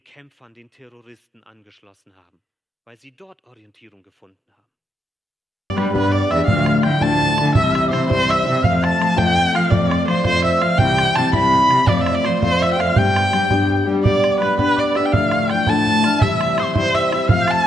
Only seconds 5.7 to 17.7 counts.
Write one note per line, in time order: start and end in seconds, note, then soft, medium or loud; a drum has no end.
5.70 6.14 D5 medium
5.70 6.03 E5 medium
5.75 5.93 G3 medium
5.75 5.91 G3 loud
5.75 5.93 B3 medium
5.75 5.92 D4 medium
5.75 5.92 G4 medium
5.75 5.92 B4 medium
5.75 5.94 B4 medium
5.75 5.93 B5 medium
5.75 bodhran medium
5.92 6.26 G2 loud
5.92 6.31 G3 medium
5.92 6.31 B3 medium
5.92 6.30 D4 medium
5.92 6.28 G4 medium
5.92 6.13 B4 medium
5.92 7.98 B4 medium
5.92 6.15 B5 medium
5.92 bodhran medium
6.12 6.32 D5 medium
6.12 7.99 D5 medium
6.12 6.32 D6 medium
6.12 bodhran soft
6.29 6.45 E2 loud
6.29 6.48 B3 medium
6.29 6.48 D4 medium
6.29 6.47 G4 medium
6.29 6.46 E5 medium
6.29 6.53 E5 medium
6.29 6.48 E6 medium
6.29 bodhran soft
6.46 6.84 D2 medium
6.46 6.80 D2 loud
6.46 6.84 A2 medium
6.46 6.82 F3 medium
6.46 6.84 A3 medium
6.46 6.84 D4 medium
6.46 6.81 F5 medium
6.46 6.60 F5 medium
6.46 6.85 F6 medium
6.46 bodhran medium
6.60 6.73 F5 medium
6.66 bodhran medium
6.73 7.61 F5 medium
6.83 7.00 D3 medium
6.83 7.01 F3 medium
6.83 7.00 A3 medium
6.83 7.00 D4 medium
6.83 6.99 E4 medium
6.83 8.39 G5 medium
6.83 7.04 G5 medium
6.83 7.04 G6 medium
6.83 bodhran medium
7.01 7.39 D2 medium
7.01 7.34 D2 medium
7.01 7.38 A2 medium
7.01 7.38 F3 medium
7.01 7.38 A3 medium
7.01 7.38 D4 medium
7.01 7.37 E4 medium
7.01 8.46 A5 medium
7.01 7.54 A5 loud
7.01 7.56 A6 medium
7.01 bodhran medium
7.22 bodhran soft
7.38 7.54 D3 loud
7.38 7.55 F3 soft
7.38 7.55 A3 soft
7.38 7.55 D4 medium
7.38 7.55 E4 medium
7.38 bodhran medium
7.54 7.88 C2 medium
7.54 7.92 C3 medium
7.54 7.90 E3 medium
7.54 7.91 G3 medium
7.54 7.93 C4 medium
7.54 7.92 E4 medium
7.54 8.29 E5 medium
7.54 7.89 E5 medium
7.54 7.74 E6 medium
7.54 bodhran medium
7.72 7.90 E6 medium
7.72 7.77 F6 medium
7.72 bodhran medium
7.88 8.09 E3 medium
7.88 8.08 G3 medium
7.88 8.08 C5 medium
7.88 8.09 C5 medium
7.88 7.93 D6 medium
7.88 8.05 E6 medium
7.93 8.08 C3 medium
7.93 8.09 C4 medium
7.93 8.08 E4 medium
7.93 bodhran medium
8.05 8.44 E4 medium
8.05 10.06 C5 medium
8.05 8.11 B5 medium
8.09 8.43 C2 medium
8.09 8.47 C3 medium
8.09 8.46 E3 medium
8.09 8.46 G3 medium
8.09 8.46 C4 medium
8.09 8.32 C5 loud
8.09 8.31 C6 medium
8.09 bodhran medium
8.29 8.70 E5 loud
8.29 8.65 E5 loud
8.29 8.64 E6 loud
8.29 bodhran soft
8.45 8.62 C3 loud
8.45 8.63 G3 soft
8.45 8.64 C4 soft
8.45 8.63 E4 medium
8.63 8.96 F2 loud
8.63 8.98 F3 medium
8.63 8.99 A3 medium
8.63 9.00 C4 medium
8.63 9.00 F4 medium
8.63 9.53 F5 loud
8.63 8.85 F5 medium
8.63 8.84 F6 medium
8.63 bodhran medium
8.83 10.28 A5 medium
8.83 9.19 A5 loud
8.83 9.11 A6 loud
8.83 bodhran medium
8.99 9.16 F3 medium
8.99 9.16 A3 medium
8.99 9.16 C4 medium
8.99 9.15 F4 medium
8.99 bodhran medium
9.11 9.20 A6 medium
9.16 9.50 F2 loud
9.16 9.54 F3 medium
9.16 9.54 A3 medium
9.16 9.55 C4 medium
9.16 9.52 F4 medium
9.16 9.58 G5 loud
9.16 10.73 G5 loud
9.16 9.57 G6 medium
9.16 bodhran loud
9.37 bodhran soft
9.53 9.69 F3 loud
9.53 9.70 A3 soft
9.53 9.71 C4 medium
9.53 9.71 F4 medium
9.53 10.50 F5 medium
9.53 9.72 F5 loud
9.53 9.71 F6 medium
9.53 bodhran medium
9.70 10.03 F2 loud
9.70 10.06 F3 medium
9.70 10.07 A3 medium
9.70 10.09 C4 medium
9.70 10.09 F4 medium
9.70 9.89 D5 medium
9.70 10.07 D5 medium
9.70 10.06 D6 medium
9.70 bodhran medium
9.90 11.74 D5 medium
9.90 bodhran medium
10.07 10.25 F3 medium
10.07 10.23 F3 medium
10.07 10.25 A3 medium
10.07 10.25 C4 medium
10.07 10.24 F4 medium
10.07 10.24 C5 medium
10.07 10.25 C6 medium
10.07 bodhran medium
10.24 10.58 F2 loud
10.24 10.63 F3 medium
10.24 10.63 A3 medium
10.24 10.63 C4 medium
10.24 10.61 F4 medium
10.24 11.39 C5 medium
10.24 10.44 C5 loud
10.24 10.43 C6 medium
10.24 bodhran medium
10.44 10.67 E5 medium
10.44 10.63 E5 medium
10.44 10.65 E6 loud
10.44 bodhran soft
10.61 10.77 F3 loud
10.61 10.80 A3 soft
10.61 10.80 C4 soft
10.61 10.80 F4 medium
10.61 10.80 F5 loud
10.61 12.28 F5 medium
10.61 10.81 F6 medium
10.61 bodhran medium
10.77 11.11 C2 loud
10.77 11.17 C3 medium
10.77 11.15 E3 medium
10.77 11.16 G3 medium
10.77 12.33 G5 loud
10.77 11.17 G5 loud
10.77 11.20 G6 medium
10.77 bodhran medium
10.82 11.17 C4 medium
10.82 11.18 E4 medium
10.98 bodhran medium
11.15 11.31 C3 medium
11.15 11.34 E3 medium
11.15 11.34 G3 medium
11.15 11.34 C4 medium
11.15 11.33 E4 medium
11.15 12.60 A5 medium
11.15 11.33 A5 loud
11.15 11.38 A6 medium
11.15 bodhran medium
11.33 11.66 C2 medium
11.33 11.72 C3 medium
11.33 11.72 E3 medium
11.33 11.71 G3 medium
11.33 11.71 C4 medium
11.33 11.70 E4 medium
11.33 12.48 B5 loud
11.33 11.90 B5 loud
11.33 11.88 B6 medium
11.33 bodhran medium
11.54 bodhran soft
11.70 11.85 C3 loud
11.70 11.88 G3 soft
11.70 11.87 C4 medium
11.70 11.88 E4 medium
11.70 bodhran medium
11.86 12.20 F2 loud
11.86 12.24 F3 medium
11.86 12.25 A3 medium
11.86 12.25 C4 medium
11.86 12.25 F4 medium
11.86 12.12 D5 loud
11.86 12.03 D5 loud
11.86 12.00 D6 medium
11.86 bodhran medium
12.01 12.16 E5 loud
12.06 bodhran medium
12.13 13.97 D5 medium
12.13 12.27 D5 loud
12.24 12.40 F3 medium
12.24 12.43 F3 medium
12.24 12.42 A3 medium
12.24 12.42 C4 medium
12.24 12.41 F4 medium
12.24 12.42 C5 medium
12.24 12.41 C6 medium
12.24 bodhran medium
12.42 12.74 F2 medium
12.42 12.80 F3 medium
12.42 12.78 A3 medium
12.42 12.79 C4 medium
12.42 12.76 F4 medium
12.42 14.40 C5 medium
12.42 12.64 C5 loud
12.42 12.65 C6 medium
12.42 bodhran medium
12.61 12.85 E5 loud
12.61 12.72 E5 loud
12.61 12.78 E6 medium
12.61 bodhran soft
12.73 12.81 G5 medium
12.77 12.94 F2 loud
12.77 12.97 A3 medium
12.77 12.96 C4 soft
12.77 12.96 F4 medium
12.77 14.46 F5 medium
12.77 12.99 F5 loud
12.77 12.98 F6 medium
12.77 bodhran medium
12.96 13.28 G2 loud
12.96 13.31 G3 medium
12.96 13.32 B3 medium
12.96 13.34 D4 medium
12.96 13.34 G4 medium
12.96 14.53 G5 medium
12.96 13.88 G5 loud
12.96 13.87 G6 medium
12.96 bodhran loud
13.16 bodhran medium
13.32 13.50 G3 medium
13.32 13.48 G3 medium
13.32 13.50 B3 medium
13.32 13.50 D4 medium
13.32 13.49 G4 medium
13.32 bodhran medium
13.50 13.82 G2 medium
13.50 13.88 G3 medium
13.50 13.88 B3 medium
13.50 13.87 D4 medium
13.50 13.85 G4 medium
13.50 bodhran medium
13.70 bodhran soft
13.86 14.03 G3 medium
13.86 14.04 B3 medium
13.86 14.04 D4 medium
13.86 14.04 G4 medium
14.04 14.39 G3 medium
14.04 14.40 B3 medium
14.04 14.41 D4 medium
14.04 14.41 G4 loud
14.04 14.38 D5 medium
14.04 14.78 D5 medium
14.04 14.42 D6 medium
14.04 bodhran medium
14.24 bodhran medium
14.40 14.57 G3 medium
14.40 14.57 B3 medium
14.40 14.56 D4 medium
14.40 14.56 G4 medium
14.40 14.57 B4 medium
14.40 14.58 B4 medium
14.40 14.58 B5 medium
14.40 bodhran medium
14.58 14.95 G3 medium
14.58 14.95 B3 medium
14.58 14.95 D4 medium
14.58 14.94 G4 medium
14.58 16.64 B4 medium
14.58 14.80 B4 loud
14.58 14.78 B5 medium
14.58 bodhran medium
14.77 16.63 D5 medium
14.77 14.98 D5 medium
14.77 14.97 D6 medium
14.77 bodhran soft
14.95 15.14 B3 soft
14.95 15.13 D4 medium
14.95 15.13 G4 medium
14.95 15.18 E5 medium
14.95 15.07 E5 medium
14.95 15.15 E6 medium
14.95 bodhran soft
15.05 15.14 G5 medium
15.12 15.50 D2 medium
15.12 15.50 A2 medium
15.12 15.49 F3 medium
15.12 15.50 A3 medium
15.12 15.50 D4 medium
15.12 15.31 F5 medium
15.12 15.52 F5 medium
15.12 15.50 F6 medium
15.12 bodhran medium
15.31 16.25 F5 medium
15.31 bodhran medium
15.47 15.67 F3 medium
15.47 15.67 A3 medium
15.47 17.03 G5 medium
15.47 15.71 G5 loud
15.47 15.70 G6 medium
15.47 bodhran medium
15.52 15.67 D4 medium
15.52 15.66 E4 medium
15.67 16.05 D2 medium
15.67 16.05 A2 medium
15.67 16.04 F3 medium
15.67 16.04 A3 medium
15.67 16.03 D4 medium
15.67 16.02 E4 medium
15.67 17.12 A5 medium
15.67 16.23 A5 loud
15.67 16.05 A6 loud
15.67 bodhran medium
15.87 bodhran soft
16.03 16.21 F3 medium
16.03 16.21 A3 soft
16.03 16.21 D4 medium
16.03 16.21 E4 soft
16.03 16.25 F6 medium
16.03 bodhran medium
16.19 16.58 C3 medium
16.19 16.56 E3 medium
16.19 16.58 G3 medium
16.19 16.59 C4 medium
16.19 16.59 E4 loud
16.19 16.94 E5 loud
16.19 16.61 E5 loud
16.19 bodhran medium
16.23 16.58 E6 medium
16.41 bodhran medium
16.57 16.75 E3 medium
16.57 16.76 G3 medium
16.57 16.75 C4 medium
16.57 16.74 E4 medium
16.57 16.75 C5 medium
16.57 16.75 C6 medium
16.57 bodhran medium
16.74 17.13 C3 medium
16.74 17.13 E3 medium
16.74 17.13 G3 medium
16.74 17.13 C4 medium
16.74 17.11 E4 medium
16.74 17.67 C5 medium
16.74 16.96 C5 loud
16.74 16.97 C6 medium
16.74 bodhran medium
16.94 17.11 E5 loud
16.94 17.30 E5 medium
16.94 17.12 E6 medium
16.94 bodhran soft
17.11 17.30 G3 medium
17.11 17.30 C4 medium
17.11 17.30 E4 medium
17.11 17.35 E5 medium
17.11 17.30 E6 medium
17.11 bodhran medium
17.29 17.65 F3 medium
17.29 17.66 A3 medium
17.29 17.67 C4 medium
17.29 17.67 F4 medium
17.29 17.67 F5 loud
17.29 17.52 F5 loud
17.29 17.40 F6 medium
17.29 bodhran loud
17.41 17.48 G6 medium
17.47 17.67 A5 medium
17.47 17.67 A5 loud
17.47 17.67 A6 loud
17.47 bodhran medium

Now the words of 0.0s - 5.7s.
Kämpfern, den Terroristen angeschlossen haben, weil sie dort Orientierung gefunden haben.